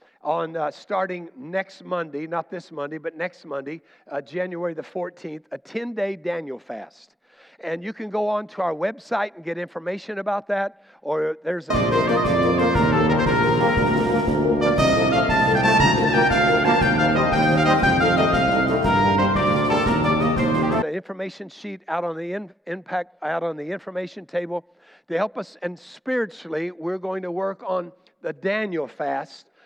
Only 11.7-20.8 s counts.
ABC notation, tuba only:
X:1
M:6/8
L:1/8
Q:3/8=118
K:Bb
V:1 name="Tuba" clef=bass
B,,,3 F,,3 | E,,3 B,,,3 | D,,3 D,,3 | C,,3 C,,3 |
D,,3 D,,3 | E,,3 E,,3 | F,,3 C,,3 | G,,3 D,,3 |
E,,3 E,,3 |]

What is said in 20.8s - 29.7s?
an information sheet out on the in, impact out on the information table to help us. And spiritually, we're going to work on the Daniel fast